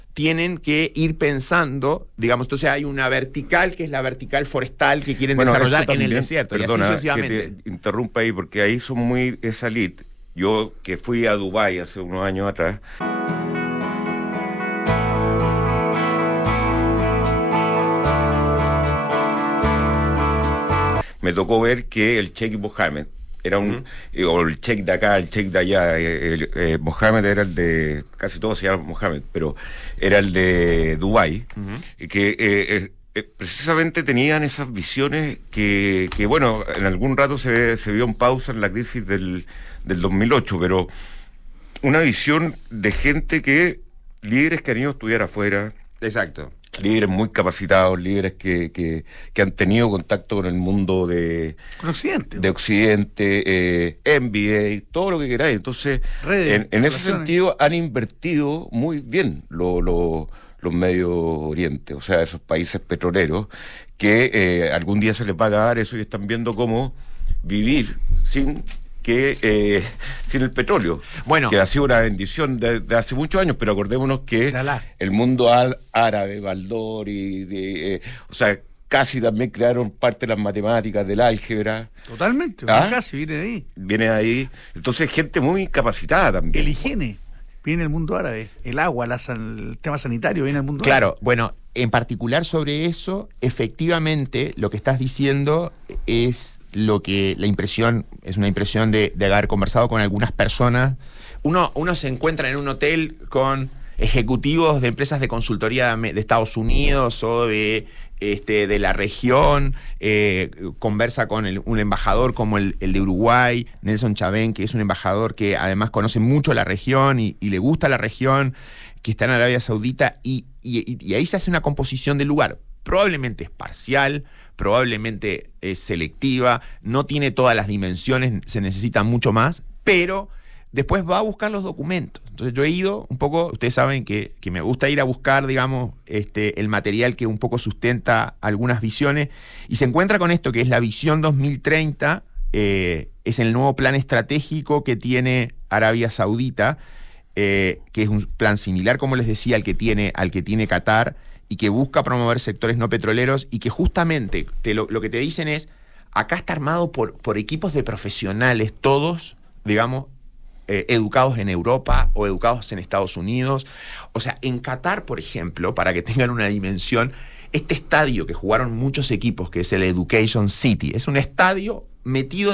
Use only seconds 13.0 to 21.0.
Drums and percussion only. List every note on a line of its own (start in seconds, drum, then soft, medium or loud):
14.86 shaker loud
16.06 shaker soft
16.32 shaker soft
16.45 shaker medium
17.25 shaker loud
17.66 shaker soft
17.91 shaker soft
18.05 shaker medium
18.85 shaker medium
19.24 shaker soft
19.49 shaker soft
19.61 shaker medium
20.02 shaker soft
20.29 shaker soft
20.42 shaker medium
20.56 shaker soft
20.95 shaker soft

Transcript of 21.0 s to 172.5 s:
me tocó ver que el Sheikh Mohammed era un, eh, o el check de acá, el check de allá. Eh, eh, Mohamed era el de, casi todo se llama Mohamed, pero era el de Dubai y que precisamente tenían esas visiones que, que, bueno, en algún rato se, se vio en pausa en la crisis del, del 2008, pero una visión de gente que líderes que han ido a estudiar afuera. Exacto líderes muy capacitados, líderes que, que, han tenido contacto con el mundo de Occidente, de Occidente eh, MBA, todo lo que queráis. Entonces, en, ese sentido han invertido muy bien los medios orientes, o sea, esos países petroleros, que eh, algún día se les va a dar eso y están viendo cómo vivir sin que eh, sin el petróleo. Bueno. Que ha sido una bendición de, hace muchos años, pero acordémonos que el mundo árabe, Baldor y de, eh, o sea, casi también crearon parte de las matemáticas del álgebra. Totalmente, ¿Ah? casi viene de ahí. Viene de ahí. Entonces, gente muy capacitada también. El higiene viene el mundo árabe, el agua, el tema sanitario viene del mundo claro, árabe. Claro, bueno, en particular sobre eso, efectivamente, lo que estás diciendo es lo que la impresión, es una impresión de, haber conversado con algunas personas. Uno, uno se encuentra en un hotel con ejecutivos de empresas de consultoría de Estados Unidos o de, este, de la región, eh, conversa con un embajador como el, de Uruguay, Nelson Chavén, que es un embajador que además conoce mucho la región y, le gusta la región, que está en Arabia Saudita, y, y ahí se hace una composición del lugar. Probablemente es parcial, probablemente es selectiva, no tiene todas las dimensiones, se necesita mucho más, pero después va a buscar los documentos. Entonces yo he ido un poco, ustedes saben que, me gusta ir a buscar, digamos, este, el material que un poco sustenta algunas visiones, y se encuentra con esto que es la visión 2030, eh, es el nuevo plan estratégico que tiene Arabia Saudita, eh, que es un plan similar, como les decía, al que tiene, al que tiene Qatar, y que busca promover sectores no petroleros y que justamente lo, que te dicen es, acá está armado por, por equipos de profesionales, todos, digamos, eh, educados en Europa o educados en Estados Unidos. O sea, en Qatar, por ejemplo, para que tengan una dimensión, este estadio que jugaron muchos equipos, que es el Education City, es un estadio metido